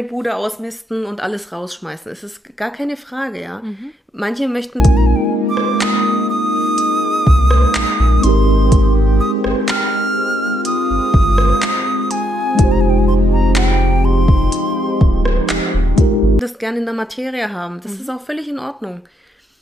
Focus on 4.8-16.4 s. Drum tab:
HH |x---x---x---x-x-|x---x---x---x-x-|x---x---x---x-x-|
CP |----x-------x---|----x-------x---|----x-------x---|
SD |---r-------r----|---r-------r----|-----------r----|
BD |o---------o-----|o---------o-----|o------o--o---o-|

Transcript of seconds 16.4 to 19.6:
das gerne in der Materie haben. Das mhm. ist auch völlig in Ordnung.